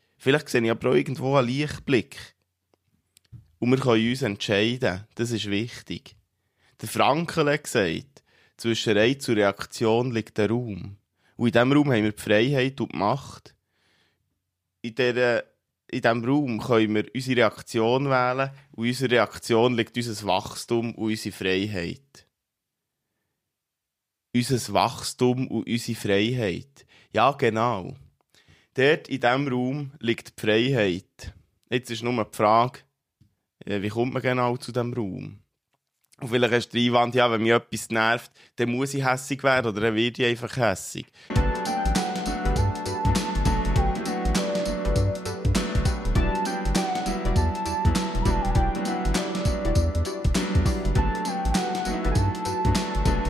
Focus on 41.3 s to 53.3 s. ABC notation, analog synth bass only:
X:1
M:4/4
L:1/16
Q:"Swing 16ths" 1/4=100
K:G
V:1 name="Analog synth bass" clef=bass
G,,, z2 A,,, z2 G,,, G,,, G,, z G,, G,, z G,,, =F,,, ^F,,, | G,,, z2 A,,, z2 G,,, G,,, G,, z G,, G,, G,,, G,,, z _E,,, | E,,, z2 G,,, z2 E,,, E,,, E,, z E,, E,, z E,,, E,,, _E,,, | E,,, z2 G,,, z2 E,,, E,,, E,, E,, z E,,, z E,, z F,,, |
G,,, z2 A,,, z2 G,,, G,,, G,, z G,, G,, z G,,, =F,,, ^F,,, |]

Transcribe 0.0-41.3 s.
Vielleicht sehe ich aber auch irgendwo einen Lichtblick. Und wir können uns entscheiden. Das ist wichtig. Der Frankel hat gesagt, zwischen Reiz und Reaktion liegt der Raum. Und in diesem Raum haben wir die Freiheit und die Macht. In, dieser, in diesem Raum können wir unsere Reaktion wählen und in unserer Reaktion liegt unser Wachstum und unsere Freiheit. Unser Wachstum und unsere Freiheit. Ja, genau. Dort in diesem Raum liegt die Freiheit. Jetzt ist nur die Frage, wie kommt man genau zu diesem Raum? Und vielleicht hast du die Einwand, ja, wenn mich etwas nervt, dann muss ich hässig werden oder dann werde ich einfach hässig.